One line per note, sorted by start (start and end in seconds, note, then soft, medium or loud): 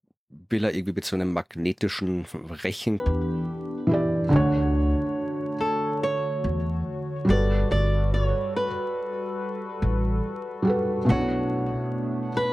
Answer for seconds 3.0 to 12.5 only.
3.00 4.28 E3 medium
3.00 4.28 B3 medium
3.00 4.28 D4 medium
3.00 3.91 G4 medium
3.00 4.28 G4 medium
3.00 3.87 B4 medium
3.06 3.43 E2 medium
3.87 4.21 E3 medium
3.87 4.22 E4 medium
3.91 4.23 G4 medium
3.91 4.24 D5 medium
4.29 4.92 D2 medium
4.29 5.52 D3 medium
4.29 7.25 D3 medium
4.29 7.25 A3 medium
4.29 5.53 D4 medium
4.29 11.04 F#4 medium
4.29 7.24 C#5 medium
4.34 5.54 F#4 medium
4.34 5.55 C#5 loud
5.60 5.99 A4 medium
6.03 7.25 C#5 loud
6.44 6.81 E2 medium
7.25 7.65 G1 medium
7.25 8.63 G3 medium
7.25 11.04 G3 medium
7.25 8.65 F#4 medium
7.25 11.04 A4 medium
7.25 11.04 B4 medium
7.29 8.66 A4 medium
7.29 8.67 B4 medium
7.29 7.70 D5 loud
7.71 8.31 G1 medium
7.71 8.13 D5 medium
8.14 8.52 C#5 medium
8.56 10.63 B4 medium
9.82 10.19 A1 medium
10.62 10.97 G3 medium
10.62 10.98 F#4 medium
10.67 10.99 A4 medium
10.67 11.00 B4 medium
11.05 12.28 B2 medium
11.05 12.28 A3 medium
11.05 12.52 A3 medium
11.05 12.52 B3 medium
11.05 11.16 C#4 medium
11.05 12.52 D4 medium
11.09 11.69 B1 loud
11.09 12.30 E4 medium
11.09 12.36 F#4 loud
11.09 12.31 C#5 medium
11.15 12.32 D4 medium
12.37 12.52 B4 loud